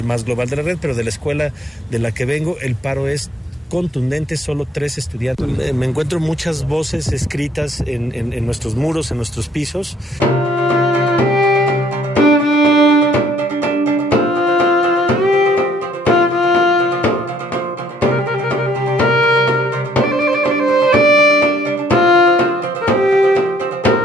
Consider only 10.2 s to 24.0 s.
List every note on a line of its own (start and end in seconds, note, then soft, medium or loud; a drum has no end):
10.20 10.40 C3 medium
10.20 10.41 G3 loud
10.20 11.20 F4 medium
10.20 frame drum medium
10.46 10.56 G3 medium
10.46 frame drum soft
10.57 10.67 C3 medium
10.57 10.68 G3 medium
10.69 10.89 C3 medium
10.69 10.90 G3 medium
10.69 frame drum medium
10.93 11.04 C3 medium
10.93 11.04 G3 loud
10.93 frame drum soft
11.06 11.16 C3 medium
11.06 11.17 G3 medium
11.18 11.38 C3 medium
11.18 11.39 G3 loud
11.18 11.92 G4 loud
11.18 frame drum medium
11.43 11.53 C3 medium
11.43 11.53 G3 medium
11.55 11.65 C3 medium
11.55 11.65 G3 medium
11.67 11.87 C3 medium
11.67 11.87 G3 medium
11.67 frame drum medium
11.91 12.01 C3 medium
11.91 12.02 G3 loud
11.91 frame drum soft
12.03 12.14 C3 medium
12.03 12.14 G3 medium
12.15 12.35 G3 medium
12.15 12.36 D4 loud
12.15 12.40 D4 loud
12.15 frame drum medium
12.40 12.50 G3 medium
12.40 12.51 D4 medium
12.40 13.35 D4 loud
12.40 frame drum soft
12.52 12.62 G3 medium
12.52 12.63 D4 medium
12.65 12.85 G3 medium
12.65 12.85 D4 loud
12.65 frame drum medium
12.89 12.99 G3 medium
12.89 13.00 D4 medium
13.01 13.11 G3 medium
13.01 13.12 D4 medium
13.13 13.33 G3 loud
13.13 13.33 D4 loud
13.13 frame drum medium
13.38 13.48 G3 medium
13.38 13.48 D4 loud
13.50 13.60 G3 medium
13.50 13.60 D4 medium
13.62 13.82 G3 loud
13.62 13.82 D4 loud
13.62 frame drum medium
13.86 13.96 G3 medium
13.86 13.97 D4 loud
13.86 frame drum soft
13.99 14.09 G3 medium
13.99 14.09 D4 medium
14.11 14.31 F3 medium
14.11 14.31 C4 loud
14.11 15.10 F4 medium
14.11 frame drum medium
14.35 14.45 F3 medium
14.35 14.46 C4 medium
14.35 frame drum soft
14.47 14.57 F3 medium
14.47 14.58 C4 medium
14.59 14.79 F3 medium
14.59 14.80 C4 loud
14.59 frame drum medium
14.83 14.94 F3 medium
14.83 14.94 C4 loud
14.83 frame drum soft
14.96 15.06 F3 medium
14.96 15.07 C4 medium
15.08 15.28 F3 medium
15.08 15.28 C4 loud
15.08 15.82 G4 loud
15.08 frame drum medium
15.32 15.43 F3 medium
15.32 15.43 C4 medium
15.45 15.55 F3 medium
15.45 15.56 C4 medium
15.57 15.77 F3 medium
15.57 15.77 C4 medium
15.57 frame drum medium
15.81 15.91 F3 medium
15.81 15.92 C4 medium
15.81 frame drum soft
15.93 16.04 F3 medium
15.93 16.04 C4 medium
16.05 16.25 A#2 medium
16.05 16.26 F3 loud
16.05 16.30 F4 loud
16.05 frame drum medium
16.30 16.40 A#2 medium
16.30 16.41 F3 medium
16.30 17.24 F4 loud
16.30 frame drum soft
16.43 16.53 A#2 medium
16.43 16.53 F3 medium
16.55 16.74 A#2 medium
16.55 16.75 F3 medium
16.55 frame drum medium
16.79 16.89 A#2 medium
16.79 16.90 F3 medium
16.79 frame drum soft
16.91 17.01 A#2 medium
16.91 17.02 F3 medium
17.03 17.23 A#2 loud
17.03 17.24 F3 loud
17.03 frame drum medium
17.27 17.38 A#2 medium
17.27 17.38 F3 medium
17.39 17.50 A#2 medium
17.39 17.50 F3 medium
17.52 17.72 A#2 medium
17.52 17.72 F3 loud
17.52 frame drum medium
17.77 17.87 A#2 medium
17.77 17.87 F3 medium
17.77 frame drum soft
17.89 17.99 A#2 medium
17.89 18.00 F3 medium
18.01 18.21 C3 medium
18.01 18.21 G3 loud
18.01 18.12 G4 medium
18.01 frame drum medium
18.10 18.20 A#4 medium
18.19 18.28 G4 medium
18.26 18.35 C3 medium
18.26 18.36 G3 medium
18.26 18.36 A#4 medium
18.26 frame drum soft
18.34 18.45 G4 medium
18.38 18.48 C3 medium
18.38 18.48 G3 medium
18.43 18.53 A#4 medium
18.50 18.69 C3 medium
18.50 18.70 G3 medium
18.50 18.60 G4 medium
18.50 frame drum medium
18.58 18.68 A#4 medium
18.66 19.01 G4 medium
18.75 18.84 C3 medium
18.75 18.85 G3 medium
18.75 frame drum soft
18.86 18.96 C3 medium
18.86 18.97 G3 medium
18.99 19.18 C3 medium
18.99 19.18 G3 medium
18.99 19.72 A#4 loud
18.99 frame drum medium
19.23 19.32 C3 medium
19.23 19.33 G3 medium
19.35 19.45 C3 medium
19.35 19.46 G3 medium
19.48 19.67 C3 medium
19.48 19.67 G3 medium
19.48 frame drum medium
19.72 19.82 C3 medium
19.72 19.82 G3 loud
19.72 frame drum soft
19.85 19.94 C3 medium
19.85 19.94 G3 medium
19.96 20.15 G3 medium
19.96 20.16 D4 loud
19.96 20.05 C5 medium
19.96 frame drum medium
20.03 20.13 D5 medium
20.11 20.20 C5 medium
20.19 20.30 G3 medium
20.19 20.31 D4 medium
20.19 20.29 D5 medium
20.19 frame drum soft
20.27 20.36 C5 medium
20.32 20.42 G3 medium
20.32 20.42 D4 medium
20.32 20.45 D5 medium
20.43 20.64 G3 medium
20.43 20.64 D4 loud
20.43 20.52 C5 medium
20.43 frame drum medium
20.51 20.61 D5 medium
20.59 20.94 C5 medium
20.68 20.78 G3 medium
20.68 20.79 D4 medium
20.68 frame drum soft
20.80 20.90 G3 medium
20.80 20.91 D4 medium
20.93 21.12 G3 medium
20.93 21.13 D4 medium
20.93 21.66 D5 loud
20.93 frame drum medium
21.17 21.27 G3 medium
21.17 21.27 D4 medium
21.30 21.39 G3 medium
21.30 21.40 D4 medium
21.41 21.61 G3 medium
21.41 21.61 D4 loud
21.41 frame drum medium
21.65 21.75 G3 medium
21.65 21.76 D4 loud
21.65 frame drum soft
21.77 21.87 G3 medium
21.77 21.88 D4 medium
21.90 22.09 F3 medium
21.90 22.10 C4 loud
21.90 22.59 F4 loud
21.90 frame drum medium
22.14 22.24 F3 medium
22.14 22.25 C4 medium
22.14 frame drum soft
22.26 22.36 F3 medium
22.26 22.37 C4 medium
22.39 22.58 F3 medium
22.39 22.59 C4 loud
22.39 frame drum medium
22.62 22.72 F3 medium
22.62 22.73 C4 loud
22.62 frame drum soft
22.75 22.85 F3 medium
22.75 22.85 C4 medium
22.81 22.90 A#4 medium
22.87 23.07 F3 medium
22.87 23.07 C4 loud
22.87 23.61 G4 loud
22.87 frame drum medium
23.11 23.21 F3 medium
23.11 23.22 C4 medium
23.23 23.33 F3 medium
23.23 23.33 C4 medium
23.35 23.55 F3 medium
23.35 23.55 C4 medium
23.35 frame drum medium
23.60 23.69 F3 medium
23.60 23.70 C4 medium
23.60 frame drum soft
23.71 23.81 F3 medium
23.71 23.82 C4 medium
23.84 24.03 F3 medium
23.84 24.04 C4 loud
23.84 24.05 A#4 loud
23.84 frame drum medium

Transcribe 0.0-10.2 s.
más global de la red, pero de la escuela de la que vengo, el paro es contundente, solo tres estudiantes. Me encuentro muchas voces escritas en, nuestros muros, en nuestros pisos.